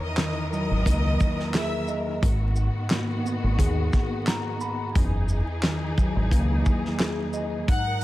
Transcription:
Already playing: E2 D#3 E3 A#4
0.03 D#5 D#6
0.17 D#3, snare, clap, closed hi-hat
0.53 F#3 D#5 D#6, shaker
0.71 G#1
0.86 C#2 A#3, kick, closed hi-hat
1.20 kick, closed hi-hat, shaker
1.40 snare
1.54 G#4 E5 E6, snare, clap, closed hi-hat
1.88 D#5, shaker
2.22 G#1 G#2 D#3 B3 F#4, kick, closed hi-hat
2.56 shaker
2.90 A#3, snare, clap, closed hi-hat
3.25 B3, shaker
3.44 G#1
3.59 D#2 G#4, kick, closed hi-hat
3.93 kick, snare, shaker
4.27 A#5, snare, clap, closed hi-hat
4.61 B5, shaker
4.95 F#1 E2 E3 D#4 G#4, kick, closed hi-hat
5.29 shaker
5.63 D#3, snare, clap, closed hi-hat
5.98 F#3, kick, shaker
6.16 G#1
6.31 C#2 A#3, kick, closed hi-hat
6.66 kick, shaker
6.85 snare
6.99 G#4, snare, clap, closed hi-hat
7.33 D#5, shaker
7.68 G#2 F#3 D#4 A#4 F#5 F#6, kick, closed hi-hat

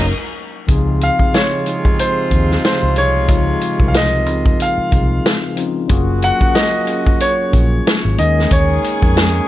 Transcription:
Already playing: F#1 A#3 C#4 D#4 A#4 D#5 D#6
0.67 C#2 C3 C#3 F3 G#3 C4 D#4 F4 G#4, kick, closed hi-hat
1.01 F5, closed hi-hat
1.19 C#3 F3 C4 D#4 G#4, kick
1.34 C#5, snare, closed hi-hat
1.65 C#3 F3 G#3 D#4 G#4, closed hi-hat
1.85 kick
1.99 C5, closed hi-hat
2.29 D#2 C#3 F3 C4 D#4 G#4, kick, closed hi-hat
2.51 snare
2.65 C5, snare, closed hi-hat
2.83 C#2
2.96 C2 C#5, closed hi-hat
3.27 C#2 C#3 F3 G#3 D#4 F4, kick, closed hi-hat
3.61 closed hi-hat
3.79 C2 F3 C4 D#4 F4 A#4, kick
3.88 F5
3.94 D#5, snare, closed hi-hat
4.25 C#2 C#3 F3 C4 D#4 F4, closed hi-hat
4.46 kick
4.60 F5, closed hi-hat
4.78 muted fingered electric bass stroke
4.91 C2 F3 C4 D#4 F4 G#4, kick, closed hi-hat
5.26 snare, closed hi-hat
5.55 F3 C4 C#4 D#4 F4, closed hi-hat
5.88 F#1 C#3 F#3 A#3 C#4 F4 F#4 G#4, kick, closed hi-hat
6.22 F#5, closed hi-hat
6.39 F#3 A#3 C#4 F4 G#4, kick
6.55 D#5, snare, closed hi-hat
6.85 F#3 A#3 C#4 F4 G#4, closed hi-hat
7.07 kick
7.20 C#5, closed hi-hat
7.50 A#1 F#3 A#3 C#4 F4 G#4, kick, closed hi-hat
7.87 snare, closed hi-hat
8.05 G#1
8.17 D#2 D#3 G#3 A#3 C#4 D#4 G#4 A#4 D#5, closed hi-hat
8.39 snare
8.51 D#2 C#5, kick, closed hi-hat
8.84 closed hi-hat
9.01 F2 G#3 A#3 C#4 D#4 A#4, kick
9.17 snare, closed hi-hat

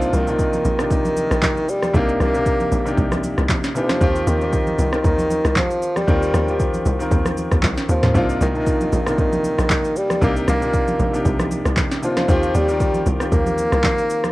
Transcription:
Already playing: C2 C3 F3 A#3 D4 D#4 F4
0.02 shaker
0.13 C2 D#3, high conga, shaker
0.27 C3 A#3 D4 D#4 F4, shaker
0.39 kick, shaker
0.53 high conga, shaker
0.65 A#1, low conga, shaker
0.78 C3 A#3 D4 D#4 G4, cross-stick, shaker
0.91 C2 D#3, kick, low conga, shaker
1.05 high conga, shaker
1.16 high conga, shaker
1.31 A#1, cross-stick, shaker
1.42 kick, clap, high conga, low conga, shaker
1.57 high conga, shaker
1.69 G3, shaker
1.82 cross-stick, high conga, shaker
1.93 C2 C3 A#3 D4 D#4 G4, kick, low conga, shaker
2.09 shaker
2.20 C2 A#3, cross-stick, high conga, shaker
2.34 C3 A#3 D4 D#4 G4, shaker
2.46 kick, shaker
2.60 high conga, shaker
2.72 A#1, low conga, shaker
2.85 C3 A#3 D4 D#4 G4, shaker
2.97 C2, kick, low conga, shaker
3.12 cross-stick, high conga, shaker
3.23 high conga, shaker
3.38 C2, cross-stick, shaker
3.49 kick, clap, high conga, low conga, shaker
3.64 snare, high conga, shaker
3.75 C3 F3 A#3 D4 D#4 G4, shaker
3.89 cross-stick, snare, high conga, shaker
4.00 D#2 D#3 C4 F4 G4, kick, low conga, shaker
4.15 shaker
4.27 D#2 D#3, high conga, shaker
4.41 D#3 C4 F4 G4, shaker
4.53 kick, shaker
4.67 high conga, shaker
4.79 C2, low conga, shaker
4.92 D#3 C4 F4 A#4, cross-stick, shaker
5.04 D#2 D#3, kick, low conga, shaker
5.19 high conga, shaker
5.30 high conga, shaker
5.45 C2, cross-stick, shaker
5.56 F3, kick, clap, high conga, low conga, shaker
5.71 high conga, shaker
5.82 shaker
5.96 G3, cross-stick, high conga, shaker
6.07 D#2 D#3 C4 F4 A#4, kick, low conga, shaker
6.22 shaker
6.34 D#2, cross-stick, high conga, shaker
6.47 D#3 C4 F4 G4, shaker
6.60 kick, shaker
6.74 high conga, shaker
6.86 C2, low conga, shaker
6.99 D#3 C4 F4 A#4, shaker
7.11 D#2, kick, low conga, shaker
7.25 cross-stick, high conga, shaker
7.37 high conga, shaker
7.52 D#2, kick, cross-stick, shaker
7.63 C2, kick, clap, high conga, low conga, shaker
7.77 snare, high conga, shaker
7.88 D#2 D#3 F3 C4 F4 A#4, shaker
8.03 D#2, cross-stick, snare, mid tom, high conga, shaker
8.14 C2 C3 F3 A#3 D4 D#4 F4, kick, low conga, shaker
8.29 shaker
8.41 C2 D#3, high conga, shaker
8.54 C3 A#3 D4 D#4 F4, shaker
8.67 kick, shaker
8.81 high conga, shaker
8.93 A#1, low conga, shaker
9.06 C3 A#3 D4 D#4 F4, cross-stick, shaker
9.18 C2 D#3, kick, low conga, shaker
9.32 high conga, shaker
9.44 high conga, shaker
9.59 A#1, cross-stick, shaker
9.70 kick, clap, high conga, low conga, shaker
9.84 high conga, shaker
9.96 G3, shaker
10.10 cross-stick, high conga, shaker
10.21 C2 C3 A#3 D4 D#4 G4, kick, low conga, shaker
10.36 shaker
10.48 C2 A#3, cross-stick, high conga, shaker
10.61 C3 A#3 D4 D#4 F4, shaker
10.73 kick, shaker
10.88 high conga, shaker
10.99 A#1, low conga, shaker
11.13 C3 A#3 D4 D#4 G4, shaker
11.25 C2, kick, low conga, shaker
11.39 cross-stick, high conga, shaker
11.51 high conga, shaker
11.65 C2, cross-stick, shaker
11.77 kick, clap, high conga, low conga, shaker
11.91 snare, high conga, shaker
12.02 C3 F3 A#3 D4 D#4 F4, shaker
12.17 cross-stick, snare, high conga, shaker
12.28 D#2 D#3 C4 F4 G4, kick, low conga, shaker
12.43 shaker
12.55 D#2 G3, high conga, shaker
12.68 D#3 C4 F4 A#4, shaker
12.80 kick, shaker
12.94 high conga, shaker
13.06 C2, low conga, shaker
13.20 D#3 C4 F4 G4, cross-stick, shaker
13.32 D#2 A#3, kick, low conga, shaker
13.46 high conga, shaker
13.58 high conga, shaker
13.72 C2, cross-stick, shaker
13.84 kick, clap, high conga, low conga, shaker
13.98 high conga, shaker
14.10 shaker
14.24 cross-stick, high conga, shaker

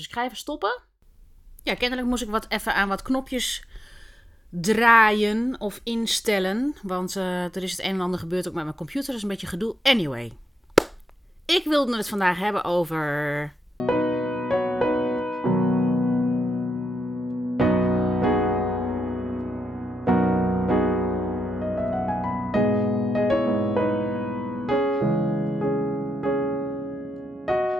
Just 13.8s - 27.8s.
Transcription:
Already playing: B2 D#3 F#3 F#4 C#5 D#5
13.89 D#4 B4
14.51 F#4 C#5
14.81 D#4 B4
15.44 B2 D#3 F#3
17.60 B1 F#2 B3 D#4 F#4 D#5
18.22 B3 D#4 F#4 G#4
20.07 B1 F#2 B3 D#4 F#4 A#4
20.68 B3 D#4 F#4 G#4
21.62 D#5
21.78 E5
21.93 F#5
22.08 G#5
22.24 B5
22.54 G#2 B2 B3 G#4 D#5
23.15 G#4 D#5
23.30 E4 C#5
23.46 G#2 B3 D#4
23.76 D#4 B4
24.69 C#4 G#4
25.00 C#3 E3 G#3
25.61 C#4 G#4
26.23 C#4 G#4
27.48 F#4 D#5

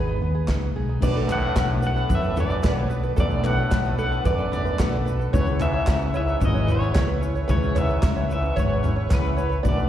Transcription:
Already playing: G#1 G#2 D#3 G#3 B3 D#4 G#4 B4
0.08 D#4
0.20 D#2 G#3 B3 D#4 G#4
0.35 G#4
0.47 C#2 G#3 B3 D#4 G#4, kick, snare, clap
0.62 B3
0.74 B1 G#3 B3 D#4 G#4
0.89 D#4
1.00 B1 F#2 B2 F#3 A3 B3 D4 F#4 B4 D5 A5 D6, kick, floor tom, crash, shaker
1.16 A4, shaker
1.28 A2 A3 B3 D4 F#4 B4, clap, floor tom, shaker
1.32 F#5
1.42 B4
1.54 B1 B2 F#3 A3 D4 F#4 B4, kick, snare, clap, shaker
1.81 A3 D4 F#4 B4, shaker
1.85 A2 F#5
1.96 A4, shaker
2.08 F#2 A3 B3 D4 F#4 B4, kick, floor tom, shaker
2.12 A2 E5
2.22 B4, shaker
2.35 F#2 A3 D4 F#4 A4 B4, floor tom, shaker
2.40 D5
2.50 B3, shaker
2.63 B1 B2 F#3 A3 D4 F#4 B4, kick, snare, clap, shaker
2.73 F2 A4 C#5
2.89 A3 B3 D4 F#4 B4, shaker
3.03 B4, shaker
3.16 B1 F#2 B2 F#3 A3 B3 D4 F#4 A4 B4 D5, kick, floor tom, shaker
3.20 D5
3.30 B3, shaker
3.43 A2 A3 D4 F#4 B4 F#5, clap, floor tom, shaker
3.56 A4
3.71 B1 B2 F#3 A3 B3 D4 F#4 B4, kick, snare, clap, shaker
3.85 B4, shaker
3.98 A2 A3 D4 F#4 A4 B4 F#5, shaker
4.12 B3, shaker
4.24 F#2 A3 D4 F#4 B4 D5, kick, floor tom, shaker
4.38 A4, shaker
4.51 F#2 B3 D4 F#4 B4 D5, floor tom, shaker
4.55 A3
4.65 B4, shaker
4.79 B1 B2 F#3 A3 D4 F#4 A4 B4, kick, snare, clap, shaker
4.92 B3
5.06 A3 D4 F#4 B4, shaker
5.19 A4, shaker
5.32 C#2 E2 C#3 G#3 B3 C#4 E4 B4 C#5 E5 C#6, kick, floor tom, shaker
5.47 B4, shaker
5.60 G#2 B3 C#4 E4 B4 E5, clap, floor tom, shaker
5.74 C#5
5.87 C#2 C#3 G#3 B3 E4 B4, kick, snare, clap, shaker
6.01 shaker
6.14 G#2 B3 E4 B4 C#5 E5, shaker
6.28 B4, shaker
6.40 G#1 G#2 G#3 B3 C#4 E4 B4, kick, floor tom, shaker
6.45 D#5
6.54 C#5, shaker
6.67 E2 B3 E4 B4, floor tom, shaker
6.72 C#5
6.80 C#4, shaker
6.94 C#2 C#3 G#3 B3 E4 B4 C#5, kick, snare, clap, shaker
7.08 B4
7.21 C#4 E4 B4, shaker
7.25 B3
7.35 C#5, shaker
7.47 C#2 E2 C#3 G#3 B3 C#4 E4 B4 C#5, kick, floor tom, shaker
7.62 C#4, shaker
7.75 G#2 B3 E4 B4 C#5 E5, clap, floor tom, shaker
7.89 B4, shaker
8.03 C#2 C#3 G#3 B3 C#4 E4 B4, kick, snare, clap, shaker
8.16 C#5, shaker
8.29 G#2 B3 E4 B4 E5, shaker
8.43 C#4, shaker
8.56 G#1 E2 G#3 B3 E4 B4 C#5, kick, floor tom, shaker
8.69 B4
8.83 B3 C#4 E4 B4, floor tom, shaker
8.96 C#5
9.09 C#2 C#3 G#3 B3 E4 B4, kick, snare, clap, shaker
9.14 E2 B4
9.23 C#4, shaker
9.37 B3 E4 B4 C#5, shaker
9.49 B4, shaker
9.63 B1 B2 F#3 A3 B3 D4 F#4 B4 D5 A5 D6, kick, floor tom, shaker
9.67 F#2 B4 D5
9.77 B4, shaker

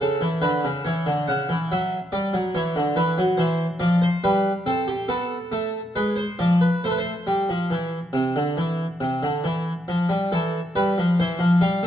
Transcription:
0.00 C#3 A4
0.21 E3
0.42 D3 B4
0.64 C#3
0.85 E3 C#5
1.06 D3
1.28 C#3 F#5
1.49 E3
1.72 F#3 E5
2.12 G3 D5
2.34 F#3
2.55 E3 C#5
2.76 D3
2.96 E3 B4
3.18 F#3
3.37 E3 C5
3.80 F3 D5
4.02 C5
4.24 G3 B4
4.66 C4 A4
4.88 G4
5.08 B3 A4
5.52 A3
5.96 G#3 B4
6.16 C5
6.39 F3 D5
6.61 B4
6.84 A3 C5
6.91 B4
6.98 C5
7.27 G3
7.49 F3
7.71 E3
8.13 C3
8.36 D3
8.57 E3
9.01 C3
9.23 D3
9.44 E3
9.88 F3
10.09 G3
10.32 E3 A4
10.76 G3 B4
10.98 F3
11.20 E3 C5
11.39 F3
11.61 G3 F5
11.83 A3

